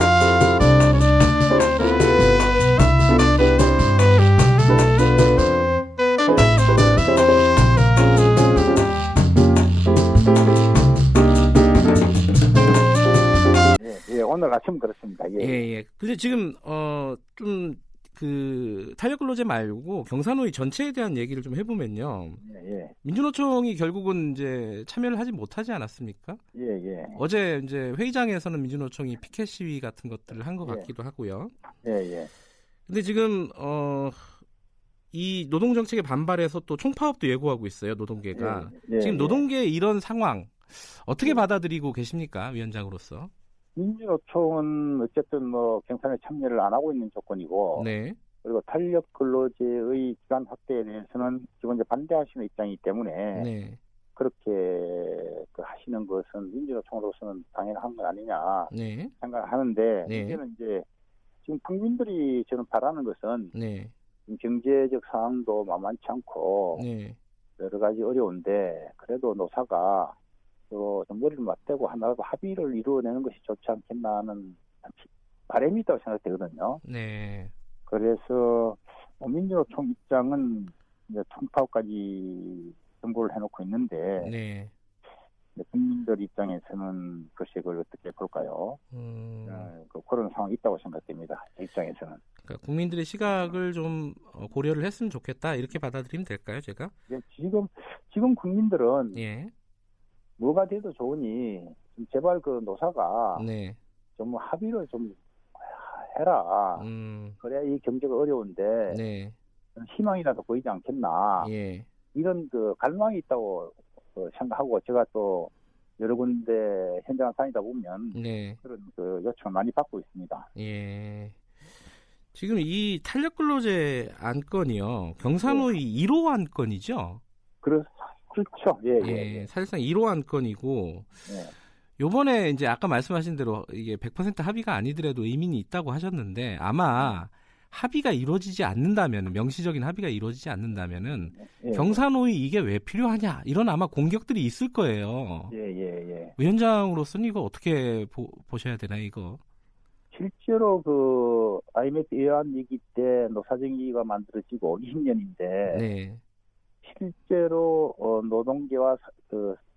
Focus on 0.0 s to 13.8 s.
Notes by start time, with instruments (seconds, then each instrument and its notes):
Already playing: upright bass F2
0.00 tenor saxophone F4, trumpet F5, high bongo, long guiro, maracas
0.20 grand piano C4 E4 G4 A4, high bongo, high conga, maracas
0.40 grand piano C4 E4 G4 A4, high bongo, high conga, short guiro, maracas
0.60 upright bass C2, tenor saxophone D4, trumpet D5, high conga, short guiro, maracas
0.80 high bongo, high conga, long guiro, maracas
0.93 tenor saxophone C#4, trumpet C#5
1.00 tenor saxophone D4, trumpet D5, high bongo, high conga, maracas
1.20 upright bass D2, high bongo, low bongo, high conga, short guiro, maracas
1.40 high bongo, high conga, short guiro, maracas
1.50 grand piano C4 E4 G4 C5
1.59 tenor saxophone C4, trumpet C5, high bongo, high conga, long guiro, maracas
1.79 tenor saxophone B3, grand piano C4 E4 F4 A4, trumpet B4, high bongo, high conga
2.00 grand piano C3 E4 F4 A4, high bongo, high conga, short guiro, maracas
2.19 upright bass G1, high conga, short guiro, maracas
2.39 high bongo, high conga, long guiro, maracas
2.59 upright bass B1, high conga, maracas
2.79 upright bass C2, tenor saxophone E4, trumpet E5, high bongo, low bongo, high conga, short guiro, maracas
2.99 high bongo, high conga, short guiro, maracas
3.09 grand piano B3 D4 F4 A4
3.19 tenor saxophone D4, trumpet D5, high bongo, long guiro, maracas
3.39 tenor saxophone B3, grand piano D4 E4 G4 B4, trumpet B4, high bongo, high conga
3.59 tenor saxophone C4, grand piano D4 E4 G4 C5, trumpet C5, high bongo, high conga, short guiro, maracas
3.79 upright bass G2, high conga, short guiro, maracas
3.98 tenor saxophone B3, trumpet B4, high bongo, high conga, long guiro, maracas
4.18 tenor saxophone G3, trumpet G4, high bongo, high conga
4.38 upright bass B1, high bongo, low bongo, high conga, short guiro, maracas
4.58 tenor saxophone A3, trumpet A4, high bongo, high conga, short guiro, maracas
4.68 grand piano D4 E4 G4 B4
4.79 high bongo, high conga, long guiro, maracas
4.98 tenor saxophone B3, grand piano D4 F4 A4 B4, trumpet B4, high bongo, high conga, maracas
5.18 grand piano D4 F4 A4 B4, high bongo, high conga, short guiro, maracas
5.38 upright bass E2, tenor saxophone C4, trumpet C5, high conga, short guiro, maracas
5.98 tenor saxophone B3, trumpet B4
6.18 tenor saxophone D4, trumpet D5
6.27 grand piano E3 C4 D4 G#4 B4
6.38 upright bass A1, tenor saxophone E4, trumpet E5, high bongo, high conga, long guiro, maracas
6.58 tenor saxophone C4, trumpet C5, high bongo, high conga, maracas
6.67 grand piano C4 E4 G4 B4
6.78 tenor saxophone D4, trumpet D5, high bongo, high conga, short guiro, maracas
6.97 upright bass E2, tenor saxophone E4, trumpet E5, high conga, short guiro, maracas
7.07 grand piano C4 E4 G4 C5
7.17 tenor saxophone C4, trumpet C5, high bongo, high conga, long guiro, maracas
7.27 grand piano C4 E4 G4 C5
7.37 high bongo, high conga
7.57 upright bass A#1, high bongo, low bongo, high conga, short guiro, maracas
7.77 tenor saxophone A#3, trumpet A#4, high bongo, high conga, short guiro, maracas
7.96 grand piano C4 C#4 F4 G#4, high bongo, long guiro, maracas
8.17 tenor saxophone G#3, trumpet G#4, high bongo, high conga, maracas
8.36 grand piano C4 C#4 F4 G#4, high bongo, high conga, short guiro, maracas
8.56 upright bass D#2, tenor saxophone G3, trumpet G4, high conga, short guiro, maracas
8.66 grand piano C4 C#4 F4 G4
8.77 tenor saxophone G3, trumpet G4, high bongo, high conga, low conga, long guiro, maracas
8.97 high conga
9.16 upright bass F2, high bongo, low bongo, high conga, short guiro, maracas
9.36 grand piano A#3 C#4 F4 G4, high bongo, high conga, short guiro, maracas
9.56 high bongo, long guiro, maracas
9.77 high bongo, high conga
9.86 grand piano A3 C4 E4 G4
9.96 high bongo, high conga, short guiro, maracas
10.15 upright bass A2, high conga, short guiro, maracas
10.26 grand piano A3 C4 E4 G4
10.36 high bongo, high conga, long guiro, maracas
10.46 grand piano A3 C4 E4 G4
10.56 high bongo, high conga, maracas
10.75 upright bass C2, high bongo, low bongo, high conga, short guiro, maracas
10.95 high bongo, high conga, short guiro, maracas
11.15 grand piano A#3 D4 D#4 G4, high bongo, high conga, long guiro, maracas
11.35 high bongo, high conga, maracas
11.55 grand piano A#3 D4 D#4 G4, high bongo, high conga, short guiro, maracas
11.75 upright bass F2, high bongo, high conga, short guiro, maracas
11.84 grand piano A#3 D4 D#4 A4
11.88 high bongo
11.95 high conga, low conga, long guiro, maracas
12.01 high bongo
12.15 low bongo, high conga, low conga, maracas
12.28 low bongo
12.34 upright bass A#1, high conga, short guiro, maracas
12.42 low bongo
12.54 grand piano A3 C#4 D#4 G#4, tenor saxophone C4, trumpet C5, high conga, short guiro, maracas
12.68 low bongo
12.74 high bongo, high conga, long guiro, maracas
12.94 tenor saxophone D4, trumpet D5, high bongo, high conga, maracas
13.04 grand piano C4 D4 F4 G4
13.14 high bongo, high conga, short guiro, maracas
13.34 upright bass F2, high conga, short guiro, maracas
13.44 grand piano C4 D4 F4 G4
13.54 tenor saxophone F4, trumpet F5, high bongo, high conga, long guiro, maracas
13.64 grand piano F3 C4 D4 G4